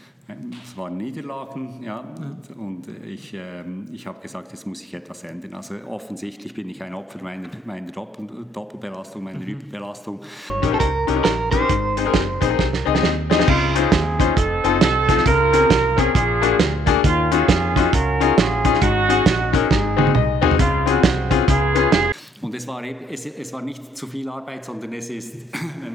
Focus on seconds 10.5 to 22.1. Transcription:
Already playing: clean electric guitar C#5
10.62 fingered electric bass A#1, grand piano C#4 D#4 G4 A#4, kick, closed hi-hat
10.70 grand piano C#4 D#4 G4 C5, clean electric guitar A4
10.80 fingered electric bass C#2, clean electric guitar A#4, kick, closed hi-hat
11.07 fingered electric bass C2, grand piano C#4 D#4 G4 A#4, closed hi-hat
11.15 grand piano C#4 D#4 G4 A#4
11.24 fingered electric bass A#1, clean electric guitar A#4, snare, closed hi-hat
11.51 grand piano C#4 D#4 G4 A#4, clean electric guitar C5, kick, closed hi-hat
11.61 grand piano C#4 D#4 G4 A#4
11.69 fingered electric bass G#1, grand piano G#2, kick, closed hi-hat
11.97 grand piano C4 D#4 G#4 C5, closed hi-hat
12.05 grand piano C4 D#4 G#4 A#4
12.14 fingered electric bass F#1, kick, snare, closed hi-hat
12.41 fingered electric bass A#1, grand piano C4 D#4 G#4 C5, kick, closed hi-hat
12.49 grand piano C4 D#4 G#4 C5, clean electric guitar A#4
12.59 fingered electric bass C2, kick, snare
12.73 snare
12.85 fingered electric bass C#2, grand piano C4 D#4 G#4 D#5
12.94 grand piano C4 D#4 G#4 D#5, snare
13.03 fingered electric bass D#2, snare
13.30 grand piano C4 D#4 G#4 D#5, snare
13.38 grand piano C4 D#4 G#4 D#5, snare
13.47 fingered electric bass C#2, grand piano C#3, horn section G#3 C4 F4, kick, crash
13.75 horn section C4 F4 G#4, grand piano C#4 D#4 F4 C5, closed hi-hat
13.92 fingered electric bass D#2, kick, snare, closed hi-hat
14.19 grand piano C#4 D#4 F4 C5, kick, closed hi-hat
14.36 fingered electric bass F1, horn section C4 D#4 A4, kick, closed hi-hat
14.64 fingered electric bass F#1, grand piano C4 D#4 F4 A4, closed hi-hat
14.81 fingered electric bass C2, horn section C4 D#4 A4, snare, closed hi-hat
15.08 grand piano C4 D#4 F4 A4, kick, snare, closed hi-hat
15.18 snare
15.26 fingered electric bass C#2, grand piano C#3, horn section F4 A#4, kick, closed hi-hat
15.53 grand piano C4 C#4 G#4 A#4, closed hi-hat
15.70 fingered electric bass C2, kick, snare, closed hi-hat
15.97 grand piano C4 C#4 G#4 A#4, horn section D4 F4 G#4, kick, closed hi-hat
16.15 fingered electric bass A#1, grand piano A#2, kick, closed hi-hat
16.42 grand piano A#3 D4 F#4 G#4, closed hi-hat
16.59 fingered electric bass D2, snare, closed hi-hat
16.86 grand piano A#3 D4 F#4 G#4, kick, closed hi-hat
17.04 fingered electric bass D#2, grand piano D#3, horn section A#3 C#4 F4, kick, closed hi-hat
17.31 grand piano C#4 D#4 F4 F#4, horn section C#4 F4 G#4, closed hi-hat
17.48 fingered electric bass F2, kick, snare, closed hi-hat
17.76 grand piano C#4 D#4 F4 F#4, kick, closed hi-hat
17.93 fingered electric bass C#2, horn section C#4 F#4 A#4, kick, closed hi-hat
18.20 grand piano C#4 D#4 F4 G#4, closed hi-hat
18.38 fingered electric bass A#1, horn section C#4 F4 G#4, snare, closed hi-hat
18.65 grand piano C#4 D#4 F4 G#4, kick, closed hi-hat
18.74 snare
18.81 fingered electric bass G#1, grand piano G#2, horn section C#4 D#4 F#4, kick, closed hi-hat
19.09 grand piano C#4 D#4 F#4 G#4, closed hi-hat
19.26 fingered electric bass A#1, kick, snare, closed hi-hat
19.53 horn section C4 D#4 G#4, grand piano C#4 D#4 F#4 A#4, kick, closed hi-hat
19.71 fingered electric bass G#1, grand piano G#2, kick, snare
19.97 grand piano C4 D#4 F#4 G#4, high tom
20.07 high tom
20.15 fingered electric bass C2, grand piano D#5, mid tom
20.41 grand piano C4 D#4 F#4 G#4 G#5, floor tom
20.51 floor tom
20.59 fingered electric bass C#2, grand piano C#3, horn section G#3 C4 F4, kick, closed hi-hat
20.86 grand piano C4 C#4 F4 G#4, horn section C4 F#4, closed hi-hat
21.03 fingered electric bass C2, kick, snare, closed hi-hat
21.30 grand piano C4 C#4 F4 G#4, kick, closed hi-hat
21.48 fingered electric bass C#2, grand piano C#3, horn section B3 F4 G#4, kick, closed hi-hat
21.75 grand piano B3 C#4 F4 G#4, closed hi-hat
21.92 fingered electric bass F1, horn section B3 F4 G#4, snare, closed hi-hat

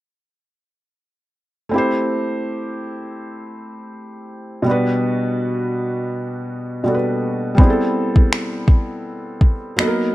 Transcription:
1.69 felt piano A3 C4
1.74 felt piano E4 G4
1.78 felt piano C5
4.62 felt piano B2 G3 B3
4.67 felt piano D4 F#4 B4
6.84 felt piano B2 G3 B3 D4 F#4
6.88 felt piano A4
6.95 felt piano B4
7.55 felt piano G3 B3, kick
7.59 felt piano C4 E4
7.63 felt piano G#4
7.70 felt piano A4
8.16 kick
8.33 finger snap
8.68 kick
9.41 kick
9.76 felt piano F#3 A#3 B3 D#4, finger snap
9.81 felt piano A4
9.87 felt piano A#4

